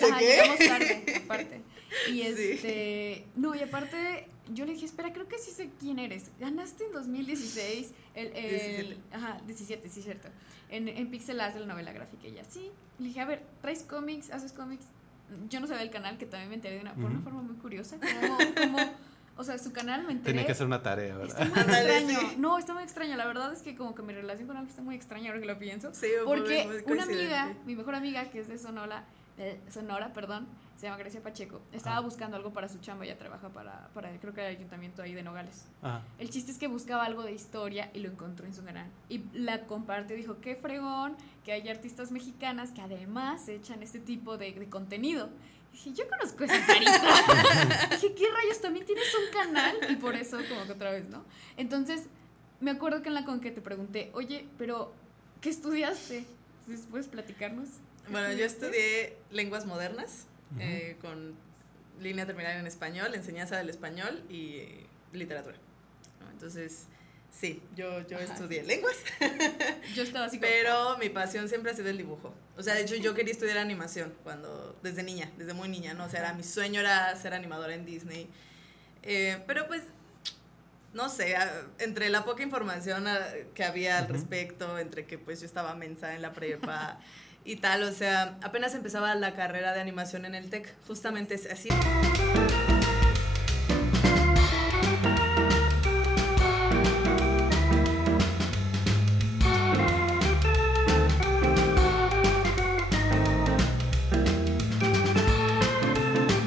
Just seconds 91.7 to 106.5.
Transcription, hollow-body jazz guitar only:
92.35 G3 A#3 E4
92.68 G3 A#3 E4
93.69 F3 B3 D4
94.03 F3 B3 D4
95.03 G3 A#3 E4
95.37 G3 A#3 E4
96.71 G3 A#3 E4
97.04 G3 A#3 E4
97.71 G3 A#3 E4
98.07 G3 A#3 E4
99.72 D#3 A3 C4
100.87 D#3 A3 C4
101.42 D#3 A3 C4
103.11 D#3 A3 C4
103.46 D#3 A3 C4
104.12 G3 A#3 E4
105.82 D3 A3 C4 F4
106.15 D3 A3 C4 F4

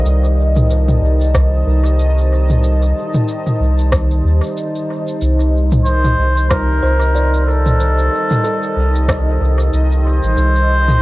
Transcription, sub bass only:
0.05 C2
1.02 C2
1.67 C2
3.60 C2
4.24 D#2
5.21 C2
6.18 C2
6.82 C2
8.76 C2
9.41 C2
9.73 C2
10.23 A1
10.37 C2

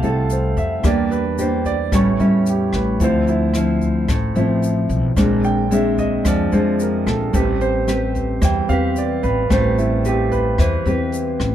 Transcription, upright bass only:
0.03 C2
0.57 F2
0.84 E2
1.92 A1
2.19 E2
2.73 A1
3.00 D2
4.08 A1
4.35 A1
4.89 B1
5.17 A#1
6.25 F2
6.52 F2
7.06 A#1
7.34 A1
8.42 E2
8.69 E2
9.23 A1
9.50 A1
10.58 E2
10.86 E2
11.40 A1

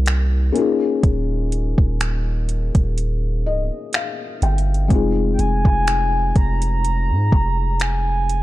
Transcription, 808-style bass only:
Already playing: C2
1.03 D#1
1.78 D#1
2.75 D#1
3.45 C#1
4.42 G1
4.90 F1
5.39 F1
5.65 F1
6.36 F1
7.10 G#2
7.32 F1

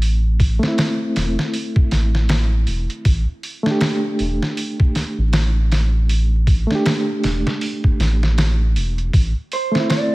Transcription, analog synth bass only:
Already playing: A1
1.17 E1
1.93 A1
2.67 E1
3.05 A1
4.20 E1
5.18 A1
7.24 E1
7.99 A1
8.75 E1
9.14 A1

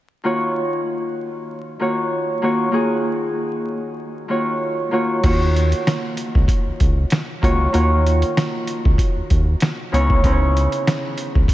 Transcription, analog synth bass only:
5.24 D#2
6.35 C#2
6.66 C#2
6.81 C#2
7.43 C#2
7.74 D#2
8.86 C#2
9.17 D#2
9.31 D#2
9.93 C#2
11.36 C#2

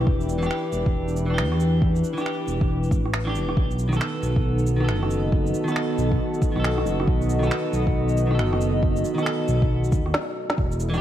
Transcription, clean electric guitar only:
Already playing: E3 D4 G4
0.38 E3
0.42 D4 G4
1.26 E3 D4
1.34 G4
2.13 E3 D4
2.21 G4
3.25 E3 D4
3.29 G4
3.89 D#3
3.93 B3 A4
4.76 D#3 B3
4.84 A4
5.64 D#3 B3
5.72 A4
6.52 D#3 B3
6.60 A4
7.39 D#3 B3
7.47 A4
8.27 D#3 B3
8.35 A4
9.15 D#3
9.19 B3
9.23 A4
10.90 E3
10.94 D4

